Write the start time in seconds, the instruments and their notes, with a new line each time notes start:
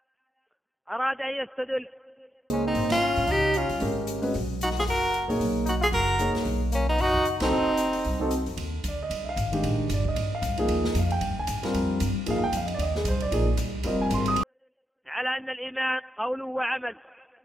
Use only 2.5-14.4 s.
Already playing: upright bass C#2, grand piano A#3 D#4 G#4 C5
2.51 trombone G#3, tenor saxophone C#4
2.67 trombone C4, tenor saxophone D#4
2.75 upright bass G#1, open hi-hat
2.90 trombone C#4, tenor saxophone F4, snare, ride
3.16 upright bass G#2, open hi-hat
3.27 upright bass C#2, trombone D#4, tenor saxophone G4, open hi-hat
3.54 trombone C#4, tenor saxophone F4, closed hi-hat
3.69 upright bass C2, open hi-hat
3.80 upright bass G#1, grand piano G#3 C#4 G4 A#4, open hi-hat
4.07 closed hi-hat
4.22 grand piano G#3 C#4 F#4 B4, open hi-hat
4.34 upright bass B1, open hi-hat
4.61 trombone D#4, tenor saxophone F#4, closed hi-hat
4.70 snare
4.77 trombone F4, tenor saxophone G#4, snare, open hi-hat
4.87 upright bass F#1, trombone F#4, tenor saxophone A#4, open hi-hat
5.14 closed hi-hat
5.28 upright bass A#1, grand piano A#3 D#4 G#4 C#5, open hi-hat
5.40 upright bass B1, open hi-hat
5.66 trombone D#4, tenor saxophone F#4, closed hi-hat
5.81 trombone F4, tenor saxophone G#4, open hi-hat
5.91 upright bass F#1, trombone F#4, tenor saxophone A#4, open hi-hat
6.19 grand piano A#3 D#4 G#4 C#5, closed hi-hat
6.35 muted upright bass stroke, snare, open hi-hat
6.45 upright bass B1, open hi-hat
6.72 trombone A#3, tenor saxophone C#4, closed hi-hat
6.89 trombone B3, tenor saxophone D#4
6.98 upright bass F#1, trombone D#4, tenor saxophone F#4, open hi-hat
7.14 kick
7.25 closed hi-hat
7.40 upright bass C2, grand piano C4 D#4 F#4 A4, trombone C4, tenor saxophone D#4, snare, ride
7.51 upright bass F1
7.77 closed hi-hat
7.93 open hi-hat
8.04 upright bass C2, open hi-hat
8.19 grand piano C4 D#4 F#4 A4
8.31 closed hi-hat
8.46 upright bass F2, open hi-hat
8.57 upright bass D#2, ride
8.84 upright bass D2, hi-hat pedal, ride
8.88 grand piano D5
9.03 grand piano D#5
9.10 upright bass C2, ride
9.29 grand piano F5
9.36 upright bass G#1, hi-hat pedal, ride
9.52 grand piano D#3 G#3 D4 G4, ride
9.63 upright bass A#1, ride
9.79 muted upright bass stroke
9.89 upright bass G1, hi-hat pedal, ride
9.94 grand piano D5
10.05 grand piano D#5, kick
10.16 upright bass G#1, ride
10.35 grand piano F5
10.42 upright bass C2, hi-hat pedal, ride
10.57 grand piano F3 A#3 D#4 G#4, ride
10.68 upright bass D#2, ride
10.84 snare
10.95 upright bass F2, hi-hat pedal, ride
10.99 grand piano F5
11.10 grand piano G5, ride
11.21 upright bass G2, ride
11.30 upright bass F2
11.38 upright bass D#2, grand piano G#5
11.47 upright bass G#2, hi-hat pedal, ride
11.63 grand piano G3 C4 F4 A#4, snare, ride
11.74 upright bass F2, ride
12.00 upright bass G2, hi-hat pedal, ride
12.17 muted upright bass stroke
12.26 upright bass G#2, grand piano F3 A#3 D#4 G#4, ride
12.31 grand piano F5
12.36 upright bass F2
12.44 upright bass D#2, grand piano G5
12.52 upright bass F2, hi-hat pedal, ride
12.57 grand piano F5
12.66 grand piano D#5, ride
12.74 grand piano D5
12.78 upright bass D#2, grand piano D#5, ride
12.95 grand piano G#4, snare
13.04 upright bass C2, grand piano C5, hi-hat pedal, ride
13.20 grand piano D5, ride
13.31 upright bass A#1, grand piano F3 A#3 D#4 G#4, ride
13.57 upright bass C2, hi-hat pedal, ride
13.83 upright bass F1, grand piano G3 C4 F4 A#4 D#5, ride
14.01 grand piano G#5
14.10 upright bass G#1, grand piano C6, hi-hat pedal, ride
14.26 grand piano D#6, ride
14.36 upright bass C2, ride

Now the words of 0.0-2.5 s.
أراد أن يستدل